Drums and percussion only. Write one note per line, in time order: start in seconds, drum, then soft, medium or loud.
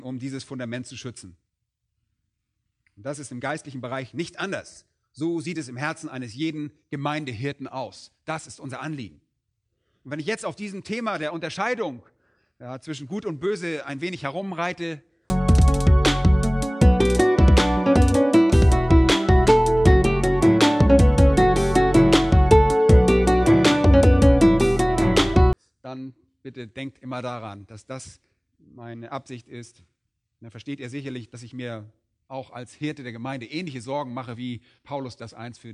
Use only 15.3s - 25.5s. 15.48 kick medium
15.48 closed hi-hat medium
15.48 open hi-hat medium
15.55 kick loud
15.55 closed hi-hat medium
15.61 closed hi-hat medium
15.68 closed hi-hat medium
15.74 closed hi-hat medium
15.80 closed hi-hat medium
15.87 kick loud
16.06 snare loud
16.06 clap loud
16.06 closed hi-hat medium
16.25 kick loud
16.43 closed hi-hat medium
16.62 closed hi-hat medium
16.81 kick loud
16.81 closed hi-hat medium
17.01 closed hi-hat soft
17.05 closed hi-hat medium
17.10 closed hi-hat medium
17.15 closed hi-hat medium
17.20 closed hi-hat medium
17.39 kick loud
17.48 kick loud
17.57 snare loud
17.57 clap loud
17.57 closed hi-hat medium
17.96 kick medium
17.96 closed hi-hat soft
18.02 closed hi-hat medium
18.08 closed hi-hat medium
18.14 closed hi-hat medium
18.33 closed hi-hat medium
18.52 kick medium
18.52 open hi-hat medium
18.62 kick loud
18.72 closed hi-hat medium
18.90 kick loud
19.09 snare loud
19.09 clap medium
19.09 closed hi-hat medium
19.28 kick medium
19.47 snare medium
19.47 closed hi-hat medium
19.66 closed hi-hat medium
19.85 kick loud
19.85 closed hi-hat medium
20.04 closed hi-hat medium
20.24 closed hi-hat medium
20.42 closed hi-hat medium
20.61 snare loud
20.61 clap medium
20.61 closed hi-hat medium
20.80 kick loud
20.99 kick loud
20.99 closed hi-hat medium
21.18 kick loud
21.18 closed hi-hat medium
21.37 closed hi-hat medium
21.56 open hi-hat medium
21.75 closed hi-hat medium
21.94 closed hi-hat medium
22.13 snare loud
22.13 clap loud
22.13 closed hi-hat medium
22.32 kick loud
22.51 kick loud
22.51 closed hi-hat medium
22.70 closed hi-hat medium
22.89 kick loud
22.89 closed hi-hat medium
23.08 closed hi-hat medium
23.27 closed hi-hat medium
23.46 closed hi-hat medium
23.65 snare loud
23.65 clap loud
23.65 closed hi-hat medium
23.84 kick loud
24.03 kick medium
24.03 closed hi-hat medium
24.22 kick medium
24.22 closed hi-hat medium
24.41 closed hi-hat medium
24.60 open hi-hat medium
24.79 closed hi-hat loud
24.98 closed hi-hat medium
25.17 snare loud
25.17 clap loud
25.17 closed hi-hat medium
25.36 kick loud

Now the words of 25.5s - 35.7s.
dann bitte denkt immer daran, dass das meine Absicht ist. Dann versteht ihr sicherlich, dass ich mir auch als Hirte der Gemeinde ähnliche Sorgen mache, wie Paulus das eins für